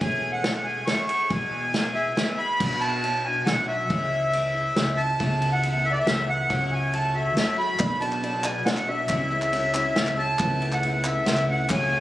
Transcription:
0.01 E1 E3 A3 C#4 G#4 G#5, kick, ride
0.32 F#5
0.44 E3 A3 C#4 G#4, snare, ride
0.64 C#4 G#4 G#5
0.69 A3
0.86 E3 A3 C#4 G#4 C#6, snare, ride
1.09 A3 C#4 G#4, ride
1.30 E1 E2 B2 E3 G#3 B3 G#4 G#5, kick, ride
1.73 E3 G#3 B3 G#4, snare, ride
1.94 E3 G#3 B3 G#4 E5
2.17 E3 G#3 B3 G#4 E5, snare, ride
2.38 E3 G#3 B3 G#4 B5
2.60 B1 B2 F#3 B3 D4 F#4, kick, crash
2.81 A5, ride
3.03 F#3 B3 D4 F#4, ride
3.25 B3 D4 F#4 G#5
3.46 B1 F#3 B3 D4 F#4 F#5, snare, ride
3.68 B3 D4 F#4 E5
3.90 C#2 C#3 E3 G#3 C#4 E4, kick, ride
4.33 E3 G#3 C#4 E4, ride
4.54 G#3 C#4 E4
4.76 C#2 E3 G#3 C#4 E4, snare, ride
4.97 G#3 C#4 E4 A5
5.19 C#2 C#3 E3 A3 B3 E4, kick, ride
5.42 ride
5.52 F#5
5.62 E3 A3 B3 E4, ride
5.84 A3 B3 E4 E5
5.92 D5
5.99 E5
6.05 C#2 E3 A3 B3 E4, snare, ride
6.29 F#5
6.50 C#2 C#3 F#3 A3 C#4 F#4, kick, ride
6.72 G#5
6.93 F#3 A3 C#4 F#4 A5, ride
7.14 A3 C#4 F#4 E5
7.36 F#2 F#3 A3 C#4 F#4 E5, snare, ride
7.58 A3 C#4 F#4 B5
7.79 B1 B2 F#3 B3 D4 F#4 D5, kick, clap, ride
8.01 B3 D4 F#4 D5 A5, clap, ride
8.12 clap
8.22 F#3 B3 D4 F#4 D5, ride
8.44 B3 D4 F#4 D5 G#5, clap
8.65 B1 F#3 B3 D4 F#4 D5 F#5, snare, ride
8.77 clap
8.87 B3 D4 F#4 D5 E5
9.09 C#2 C#3 E3 G#3 C#4 E4 C#5, kick, clap, ride
9.31 G#3 C#4 E4 C#5, clap
9.42 clap
9.52 E3 G#3 C#4 E4 C#5, ride
9.74 G#3 C#4 E4 C#5, clap
9.95 C#2 E3 G#3 C#4 E4, snare, ride
10.07 clap
10.17 G#3 C#4 E4 C#5 A5
10.39 C#2 C#3 E3 A3 B3 C#4 E4 B4, kick, clap, ride
10.61 A3 C#4 E4 B4, clap, ride
10.72 F#5, clap
10.83 E3 A3 B3 C#4 E4 B4, ride
11.04 A3 C#4 E4 B4 E5, clap
11.26 C#2 E3 A3 B3 C#4 E4 B4, snare, ride
11.37 clap
11.48 A3 B3 C#4 E4 B4 F#5
11.69 C#2 C#3 F#3 A3 C#4 F#4 C#5 G#5, kick, clap, ride
11.92 A3 C#4 F#4 C#5

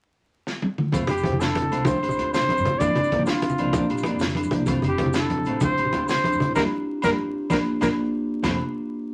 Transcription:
0.47 snare
0.62 high tom
0.78 mid tom
0.92 F1 A3 C4 F4, kick, closed hi-hat, high conga, low agogo, maracas
1.07 F1 G4, closed hi-hat, low conga, low agogo, maracas
1.17 maracas
1.22 A3 C4 F4, kick, high conga
1.26 F1 E4, closed hi-hat
1.32 low conga
1.40 D4 A4, snare, closed hi-hat, low agogo, maracas
1.55 C4, closed hi-hat, high conga
1.62 low conga
1.70 C2 A3 C4 F4, closed hi-hat, low agogo, maracas
1.85 D2 A3 C4 D4 F4 C5, kick, closed hi-hat, high conga, low conga, maracas
2.02 A1 G4, closed hi-hat, low agogo
2.09 low conga, maracas
2.17 D2 A3 F4, muted nylon-string guitar stroke, closed hi-hat, low agogo, maracas
2.33 D3 C5, snare, closed hi-hat, maracas
2.41 low conga, maracas
2.49 C4, closed hi-hat, high conga, low agogo
2.58 G2, maracas
2.64 A3 C4 E4 F4, closed hi-hat, low conga, maracas
2.73 D2, low conga
2.79 G1 F3 A#3 D4 F4 D5, kick, closed hi-hat, high conga, low agogo, maracas
2.95 G1, closed hi-hat, low conga, low agogo, maracas
3.04 maracas
3.11 G2 F3 A#3 D4 E4 F4, kick, closed hi-hat, high conga
3.19 low conga
3.26 D4 F4, snare, closed hi-hat, low agogo, maracas
3.42 C4, closed hi-hat, high conga
3.49 low conga, maracas
3.58 C2 F3 A#3 D4 F4, closed hi-hat, low agogo, maracas
3.73 A#1 F3 A#3 D4, kick, closed hi-hat, high conga, low conga, maracas
3.77 muted nylon-string guitar stroke
3.90 A#2 G4, closed hi-hat, low agogo
3.97 maracas
4.03 F3 A#3 F4, closed hi-hat, high conga, low agogo, maracas
4.08 D4 F4
4.14 F2
4.19 snare, closed hi-hat, maracas
4.27 low conga, maracas
4.35 D4, closed hi-hat, high conga, low agogo
4.43 A#1, maracas
4.51 C2 F3 A#3 D4 E4, closed hi-hat, low conga, maracas
4.59 low conga
4.66 F1 A3 C4, kick, closed hi-hat, high conga, low agogo, maracas
4.70 F4
4.82 F1, closed hi-hat, low conga, low agogo, maracas
4.88 G4
4.98 F1 A3 C4 E4 F4, kick, closed hi-hat, high conga
5.06 low conga
5.13 D4, snare, closed hi-hat, low agogo, maracas
5.19 A4
5.30 C4, closed hi-hat, high conga
5.38 low conga
5.45 A1 A3 C4 F4, closed hi-hat, low agogo, maracas
5.60 D2 A3 C4 D4 F4 C5, kick, closed hi-hat, high conga, low conga, maracas
5.78 A1 G4, closed hi-hat, low agogo
5.85 low conga
5.92 D2 A3 C4 F4, closed hi-hat, high conga, low agogo, maracas
6.08 D3 C5, snare, closed hi-hat, maracas
6.16 low conga, maracas
6.24 D4, closed hi-hat, high conga, low agogo
6.32 G2, maracas
6.38 A3 C4, muted nylon-string guitar stroke, closed hi-hat, low conga, maracas
6.43 E4
6.48 A1, low conga
6.55 G1 G3 A#3 D4 F4 G4 A#4, kick, snare, high conga, low agogo, maracas
7.02 G1 G3 A#3 D4 F4 G4 A#4, kick, snare, high conga, low agogo, maracas
7.50 A#1 F3 A#3 D4 F4 A#4, kick, snare, high conga, low agogo, maracas
7.80 A#1 F3 A#3 D4 F4 A#4, kick, snare, high conga, low agogo, maracas
8.43 F1 F3 A3 C4 F4, kick, snare, crash, high conga, low agogo, maracas

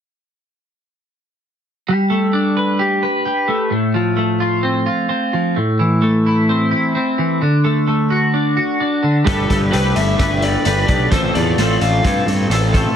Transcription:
1.89 G3
2.10 A3
2.33 D4
2.57 B4
2.79 G4
3.03 B4
3.25 G4
3.48 A3
3.70 A2
3.94 F3
4.17 A3
4.40 F4
4.63 C4
4.86 F4
5.09 C4
5.33 F3
5.56 A2
5.79 E3
6.02 A3
6.26 E4
6.49 C4
6.71 E4
6.95 C4
7.18 E3
7.42 D3
7.65 A3
7.87 A3
8.10 F#4
8.34 D4
8.57 F#4
8.80 D4
9.03 D3
9.25 G1 G3 A3 D4 G4 B4, kick, closed hi-hat
9.29 A4
9.50 G1 A4, kick, closed hi-hat
9.71 C2 G3 A3 D4 G4 B4, closed hi-hat
9.94 G1 D4 G4 B4 E5, closed hi-hat
10.18 G1 A3 D4 G4 B4, kick, closed hi-hat
10.42 D5, closed hi-hat
10.65 G1 A3 D4 G4 B4, closed hi-hat
10.86 B1 D4 G4 B4 D5, kick, closed hi-hat
11.11 A1 A2 F3 A3 C4 F4 A4 C5, kick, closed hi-hat
11.35 E2 D5, closed hi-hat
11.58 A1 A2 F3 A3 C4 F4 A4, closed hi-hat
11.80 A1 A3 C4 F4 A4 F5, closed hi-hat
12.03 G2 A3 C4 F4 A4, kick, closed hi-hat
12.27 G2, closed hi-hat
12.50 A1 A3 C4 F4 A4, closed hi-hat
12.72 A3 C4 F4 A4, kick, closed hi-hat

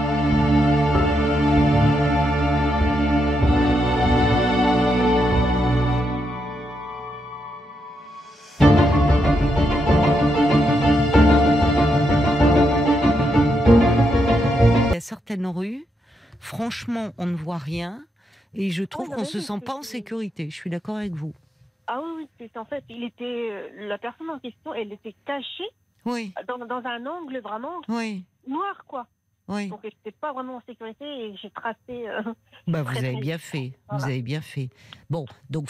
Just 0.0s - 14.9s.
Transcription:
Already playing: D2 D3 D4 A4 D5 F5
0.32 taiko
0.95 E6, taiko
1.57 taiko
1.73 taiko low-mid
2.81 taiko
3.42 B1 B2 D4 A4 D5 F#5 B5 C#6, taiko
4.05 taiko
4.22 taiko low-mid
4.68 D6
5.00 A4 A5
5.32 taiko
5.97 reverse cymbal
7.36 C#6
8.61 D2 D3 F3 A3 D4 A4 D5 F5, taiko, sub drop
8.77 D3 D4 F4
8.92 D2 D3 D4 C#6
9.08 D3 D4 A4, taiko
9.24 D2 D3 D4 F4
9.40 D3 D4, taiko mid
9.55 D2 D3 D4 A4, taiko
9.71 D3 D4 F4, taiko rim
9.86 D2 D3 F3 A3 D4 A4, taiko
10.03 D3 D4 F4, taiko rim
10.18 D2 D3 D4
10.33 D3 D4 A4
10.50 D2 D3 D4 F4
10.66 D3 D4, taiko mid
10.82 D2 D3 D4 A4
10.99 taiko mid
11.13 D2 D3 F3 A3 D4 A4 F6, taiko
11.29 D3 D4 F4
11.45 D2 D3 D4
11.61 D3 D4 A4, taiko
11.76 D2 D3 D4 F4
11.91 D3 D4, taiko mid
12.08 D2 D3 D4 A4, taiko
12.24 D3 D4 F4
12.40 D2 D3 F3 A3 D4 A4, taiko
12.56 D3 D4 F4
12.71 D2 D3 D4
12.86 D3 D4 A4
13.02 D2 D3 D4 F4
13.18 D3 D4, taiko mid
13.33 D2 D3 D4 A4
13.50 taiko mid
13.62 A#2 A#3 C#4 A#4 C#5 F5 D7, taiko
13.66 A#1 A#2 F3 A#4 F5
13.80 A#2 C#4 F4
13.97 A#1 A#2 C#4
14.12 A#2 C#4 A#4, taiko
14.28 A#1 A#2 C#4 F4
14.43 A#2 C#4, taiko mid
14.59 A#1 A#2 C#4 A#4, taiko
14.75 A#2 C#4 F4
14.90 C#4

